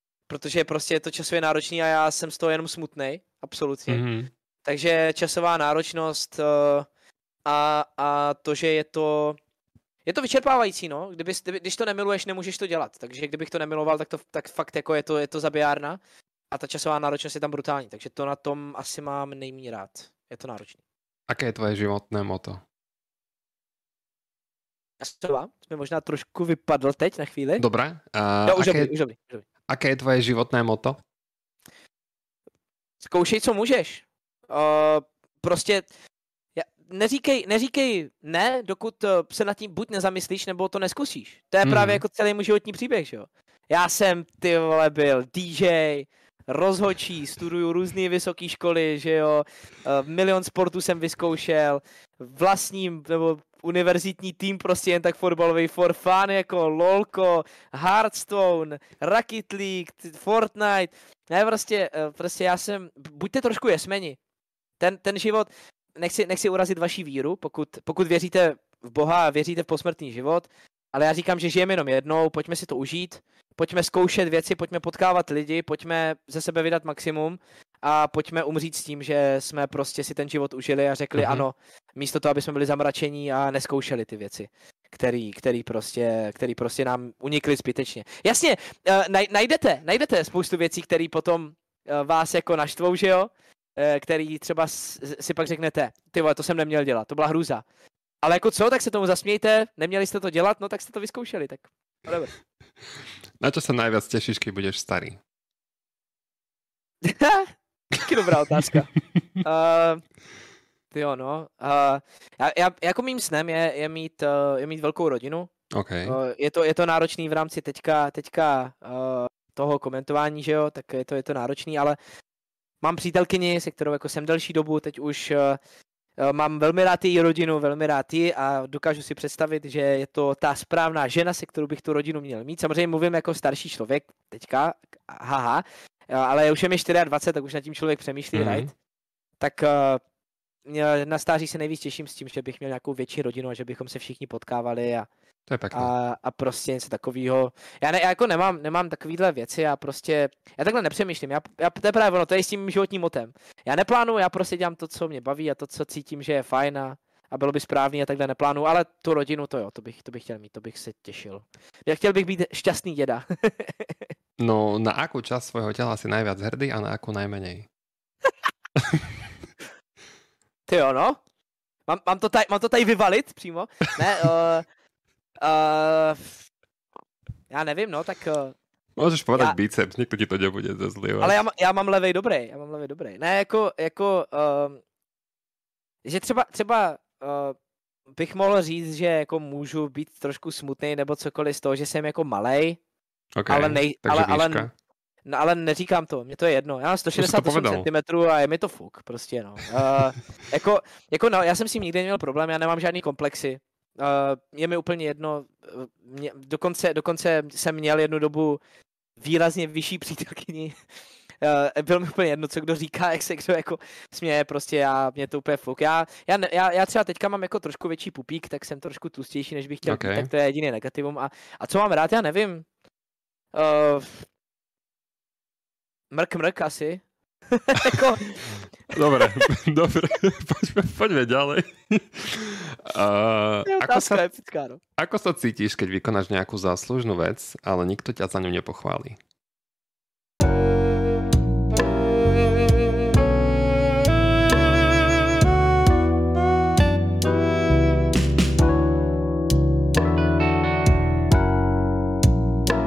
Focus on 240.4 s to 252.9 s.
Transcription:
240.40 241.29 F#1 medium
240.40 241.69 F#3 medium
240.40 241.70 C#4 medium
240.40 241.70 E4 medium
240.40 241.71 A#4 medium
240.40 241.71 F#5 medium
240.40 kick medium
240.40 closed hi-hat medium
240.44 241.45 A#3 medium
241.33 242.20 A#1 medium
241.33 kick medium
241.33 closed hi-hat medium
241.72 241.82 A3 medium
241.77 243.06 F#3 medium
241.77 243.16 A#3 medium
241.77 243.06 C#4 medium
241.77 243.07 E4 medium
241.77 241.85 G4 soft
241.77 243.08 E5 medium
241.77 cross-stick loud
241.77 closed hi-hat medium
241.86 243.11 A#4 medium
242.25 242.70 F#1 medium
242.69 243.11 A#1 medium
242.69 kick medium
242.69 closed hi-hat medium
243.13 244.02 B1 medium
243.13 244.42 B2 medium
243.13 244.43 D3 medium
243.13 244.43 B3 medium
243.13 244.10 C#4 medium
243.13 244.44 A4 medium
243.13 244.44 C#5 medium
243.13 kick medium
243.13 closed hi-hat medium
244.05 244.47 A1 medium
244.05 245.46 E4 loud
244.05 closed hi-hat medium
244.50 245.38 C#2 medium
244.50 245.79 B2 medium
244.50 245.79 B3 medium
244.50 245.80 D4 medium
244.50 245.80 A4 medium
244.50 cross-stick medium
244.50 closed hi-hat medium
244.54 245.81 C#5 medium
245.41 245.84 D2 medium
245.41 246.07 F#4 loud
245.41 kick medium
245.41 closed hi-hat medium
245.86 246.74 E2 medium
245.86 247.15 E3 medium
245.86 247.16 B3 medium
245.86 247.17 E4 medium
245.86 247.16 F#4 medium
245.86 247.17 D5 medium
245.86 kick loud
245.86 closed hi-hat medium
246.35 246.76 F#4 medium
246.77 247.65 F#2 medium
246.77 246.96 D4 medium
246.77 kick medium
246.77 closed hi-hat medium
247.22 248.52 E3 medium
247.22 248.52 B3 medium
247.22 248.22 E4 medium
247.22 248.53 F#4 medium
247.22 248.53 G4 medium
247.22 closed hi-hat medium
247.27 248.54 B4 medium
247.70 248.11 C#2 medium
248.13 248.56 C#2 medium
248.13 snare medium
248.13 closed hi-hat medium
248.38 snare medium
248.59 249.47 D2 medium
248.59 249.88 E3 medium
248.59 249.88 D4 medium
248.59 249.89 E4 medium
248.59 249.89 F#4 medium
248.59 248.68 B4 medium
248.59 kick medium
248.59 closed hi-hat medium
248.69 249.93 C#5 medium
249.50 249.92 C#2 medium
249.50 closed hi-hat medium
249.95 250.83 E2 medium
249.95 251.24 D3 medium
249.95 251.25 D4 medium
249.95 251.25 E4 medium
249.95 251.26 F#4 medium
249.95 cross-stick medium
249.95 closed hi-hat medium
249.99 250.04 D5 medium
250.05 251.29 E5 medium
250.18 250.40 B4 medium
250.40 250.62 F#4 medium
250.40 250.62 A4 medium
250.64 251.29 D4 medium
250.64 251.29 F#4 medium
250.86 251.29 E1 medium
250.86 kick medium
250.86 closed hi-hat medium
251.31 252.19 F#1 medium
251.31 252.60 F#3 medium
251.31 252.61 C#4 medium
251.31 252.61 E4 medium
251.31 252.62 A#4 medium
251.31 252.62 F#5 medium
251.31 kick loud
251.31 closed hi-hat medium
252.23 252.87 A#1 medium
252.23 kick medium
252.23 closed hi-hat medium
252.67 252.87 F#3 medium
252.67 252.87 A#3 medium
252.67 252.87 C#4 medium
252.67 252.87 E4 medium
252.67 252.87 A#4 medium
252.67 cross-stick medium
252.67 closed hi-hat medium
252.72 252.87 E5 medium

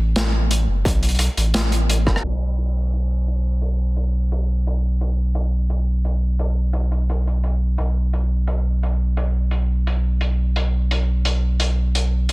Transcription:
0.00 0.67 A1 medium
0.16 snare loud
0.16 closed hi-hat medium
0.51 closed hi-hat medium
0.68 0.84 F#1 medium
0.85 1.28 B1 medium
0.85 kick loud
0.85 closed hi-hat medium
1.03 closed hi-hat soft
1.09 closed hi-hat soft
1.15 closed hi-hat soft
1.19 closed hi-hat medium
1.37 2.08 A1 medium
1.37 closed hi-hat medium
1.54 snare loud
1.54 closed hi-hat medium
1.72 closed hi-hat soft
1.90 closed hi-hat medium
2.07 2.23 F#1 loud
2.07 kick medium
2.07 cross-stick medium
2.16 cross-stick medium
2.24 7.77 B1 medium
2.24 closed hi-hat medium
2.24 crash medium
2.58 closed hi-hat medium
2.93 closed hi-hat medium
3.28 closed hi-hat medium
3.62 closed hi-hat medium
3.97 closed hi-hat medium
4.32 closed hi-hat medium
4.67 closed hi-hat medium
5.01 closed hi-hat medium
5.35 closed hi-hat medium
5.70 closed hi-hat medium
6.05 closed hi-hat medium
6.39 closed hi-hat medium
6.73 closed hi-hat medium
6.92 closed hi-hat soft
7.10 closed hi-hat medium
7.27 closed hi-hat soft
7.44 closed hi-hat medium
7.78 12.33 B1 medium
7.78 closed hi-hat medium
8.13 closed hi-hat medium
8.48 closed hi-hat medium
8.83 closed hi-hat medium
9.17 closed hi-hat medium
9.51 closed hi-hat medium
9.87 closed hi-hat medium
10.21 closed hi-hat medium
10.56 closed hi-hat medium
10.91 closed hi-hat medium
11.25 closed hi-hat medium
11.60 closed hi-hat medium
11.95 closed hi-hat medium
12.29 closed hi-hat medium

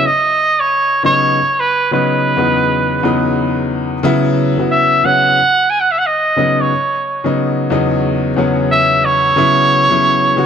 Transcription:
0.06 0.61 D#5 loud
0.60 1.05 C#5 loud
1.03 1.37 C#3 medium
1.03 1.37 F#3 medium
1.03 1.37 B3 medium
1.03 1.37 D#4 medium
1.03 1.61 C#5 loud
1.60 1.92 B4 loud
1.91 2.31 C#3 medium
1.91 2.32 F#3 medium
1.91 2.32 B3 medium
1.91 2.32 D#4 medium
1.91 3.67 B4 loud
2.37 2.96 E2 medium
2.37 2.96 C#3 medium
2.37 2.97 F#3 medium
2.37 2.97 B3 medium
2.37 2.97 D#4 medium
3.03 3.92 E2 medium
3.03 3.92 C#3 medium
3.03 3.93 F#3 medium
3.03 3.93 B3 medium
3.03 3.93 D#4 loud
4.03 4.48 C#3 loud
4.03 4.49 F#3 loud
4.03 4.49 B3 loud
4.03 4.49 E4 loud
4.58 4.98 C#3 medium
4.58 4.98 F#3 medium
4.58 4.99 B3 medium
4.58 4.99 F#4 medium
4.71 5.07 E5 loud
5.04 5.37 C#3 medium
5.04 5.37 F#3 medium
5.04 5.38 B3 medium
5.04 5.38 C#4 medium
5.04 5.71 F#5 loud
5.70 5.82 G#5 loud
5.80 5.93 F#5 medium
5.91 6.00 E5 loud
5.99 6.08 F#5 medium
6.06 6.62 D#5 loud
6.36 6.70 C#3 medium
6.36 6.70 F#3 medium
6.36 6.71 B3 medium
6.36 6.71 D#4 medium
6.61 7.26 C#5 medium
7.24 7.65 C#3 medium
7.24 7.65 F#3 medium
7.24 7.65 B3 medium
7.24 7.65 D#4 medium
7.70 8.30 E2 loud
7.70 8.30 C#3 medium
7.70 8.30 F#3 medium
7.70 8.30 B3 medium
7.70 8.30 D#4 loud
8.36 9.26 E2 medium
8.36 9.26 C#3 medium
8.36 9.26 F#3 medium
8.36 9.26 B3 medium
8.36 9.27 C#4 loud
8.72 9.06 E5 loud
9.05 10.46 C#5 loud
9.36 9.81 C#3 loud
9.36 9.82 F#3 medium
9.36 9.82 B3 medium
9.36 9.82 E4 loud
9.90 10.31 C#3 medium
9.90 10.31 F#3 medium
9.90 10.31 B3 medium
9.90 10.32 E4 medium
10.36 10.46 C#3 medium
10.36 10.46 F#3 medium
10.36 10.46 B3 medium
10.36 10.46 F#4 loud

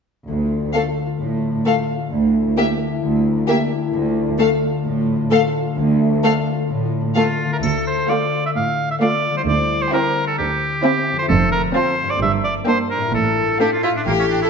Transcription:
0.27 0.66 D2 soft
0.27 2.11 D3 soft
0.44 0.74 F4 soft
0.59 0.89 D4 soft
0.73 0.82 A3 soft
0.73 1.05 F4 soft
0.73 0.82 A4 soft
0.73 0.81 F5 soft
0.91 1.20 D4 soft
1.06 1.35 F4 soft
1.20 1.58 A2 soft
1.20 1.50 D4 soft
1.37 1.65 F4 soft
1.51 1.80 D4 soft
1.65 1.73 A3 soft
1.65 1.95 F4 soft
1.65 1.74 A4 soft
1.65 1.74 F5 soft
1.81 2.41 D4 soft
1.97 2.14 F4 soft
2.12 2.50 D2 soft
2.12 3.01 D3 soft
2.27 2.56 E4 soft
2.42 2.71 D4 soft
2.57 2.65 A#3 soft
2.57 2.86 E4 soft
2.57 2.65 G4 soft
2.57 2.66 E5 soft
2.72 3.31 D4 soft
2.87 3.46 E4 soft
3.02 3.41 D2 soft
3.02 3.92 D3 soft
3.17 3.95 A#3 soft
3.32 3.62 D4 soft
3.47 3.57 A#3 soft
3.47 3.76 E4 soft
3.47 3.56 G4 soft
3.47 3.57 E5 soft
3.63 4.23 D4 soft
3.78 3.95 E4 soft
3.93 4.31 D2 medium
3.93 5.77 D3 soft
4.08 4.38 F4 soft
4.24 4.53 D4 soft
4.38 4.46 A3 soft
4.38 4.69 F4 soft
4.38 4.47 A4 soft
4.38 4.48 F5 soft
4.54 4.84 D4 soft
4.70 4.99 F4 soft
4.85 5.23 A2 medium
4.85 5.15 D4 soft
5.00 5.30 F4 soft
5.16 5.46 D4 soft
5.30 5.38 A3 soft
5.30 5.60 F4 soft
5.30 5.39 A4 soft
5.30 5.40 F5 soft
5.47 6.08 D4 soft
5.62 6.23 F4 soft
5.78 6.16 D2 medium
5.78 7.44 D3 medium
5.93 7.48 A3 soft
6.09 6.38 D4 soft
6.23 6.31 A3 soft
6.23 6.53 F4 soft
6.23 6.32 A4 soft
6.23 6.32 F5 soft
6.39 6.69 D4 soft
6.54 6.84 F4 soft
6.70 7.08 A2 soft
6.70 7.00 D4 soft
6.85 7.15 F4 soft
7.01 7.31 D4 soft
7.15 7.25 A3 soft
7.15 7.47 F4 soft
7.15 7.49 F4 medium
7.15 7.24 A4 soft
7.15 7.23 F5 soft
7.32 9.50 D4 soft
7.45 9.29 D3 soft
7.45 7.53 F4 soft
7.50 9.43 A3 soft
7.50 7.57 A#4 soft
7.54 9.45 F4 soft
7.59 9.47 A4 soft
7.63 8.00 D2 soft
7.63 8.00 D2 medium
7.63 7.86 A4 medium
7.63 triangle soft
7.87 8.11 C5 medium
8.09 8.44 A3 soft
8.09 8.44 F4 soft
8.09 8.44 D5 medium
8.09 8.43 F5 soft
8.46 8.51 E5 medium
8.56 8.92 A2 soft
8.56 8.90 F5 medium
8.91 8.96 E5 soft
9.01 9.36 A3 soft
9.01 9.36 F4 soft
9.01 9.35 D5 medium
9.01 9.36 F5 soft
9.30 11.23 D3 soft
9.35 11.25 G3 soft
9.35 9.42 C5 medium
9.39 11.28 E4 soft
9.43 11.25 C5 soft
9.48 9.84 D2 medium
9.48 9.84 D5 medium
9.82 9.93 C5 medium
9.93 10.28 C4 soft
9.93 10.27 E4 soft
9.93 10.27 A#4 medium
9.93 10.27 G5 medium
10.27 10.38 A4 medium
10.38 10.75 D2 medium
10.38 10.83 G4 medium
10.83 11.18 C4 medium
10.83 11.18 E4 medium
10.83 11.18 G4 medium
10.83 11.19 G5 medium
11.12 12.14 F2 soft
11.17 12.17 A3 soft
11.17 11.24 C5 medium
11.21 12.19 F4 soft
11.26 11.66 F2 medium
11.26 11.51 A4 medium
11.26 12.21 C5 soft
11.30 11.66 F1 medium
11.52 11.62 A#4 medium
11.75 12.09 C4 soft
11.75 12.09 F4 medium
11.75 12.12 C5 medium
11.75 12.10 A5 medium
12.03 13.07 G2 soft
12.07 13.09 A#3 soft
12.07 12.21 D5 medium
12.12 12.99 D4 soft
12.17 12.57 G1 medium
12.17 13.14 A#4 soft
12.21 12.58 G2 medium
12.21 12.32 E5 medium
12.44 12.55 D5 medium
12.66 13.02 A#3 soft
12.66 13.02 D4 soft
12.66 12.78 C5 medium
12.66 13.01 G5 soft
12.91 13.14 A#4 medium
12.96 13.88 A2 soft
13.00 14.03 D4 soft
13.05 14.05 F4 soft
13.09 13.51 A1 medium
13.09 14.02 A4 soft
13.14 13.51 A2 medium
13.14 13.60 A4 medium
13.59 13.95 A3 soft
13.59 13.69 D4 soft
13.59 13.72 G4 medium
13.59 13.95 F5 soft
13.73 13.83 F4 medium
13.83 13.89 E4 medium
13.83 13.92 F4 soft
13.89 14.49 A2 soft
13.94 14.49 C#4 soft
13.94 14.02 D4 medium
13.98 14.49 E4 soft
14.03 14.44 A1 soft
14.03 14.44 A2 soft
14.03 14.41 G4 soft
14.03 14.49 A4 soft
14.07 14.12 A#3 soft
14.19 14.24 C#4 medium
14.30 14.42 D4 soft
14.42 14.47 E4 soft
14.42 14.48 A4 soft

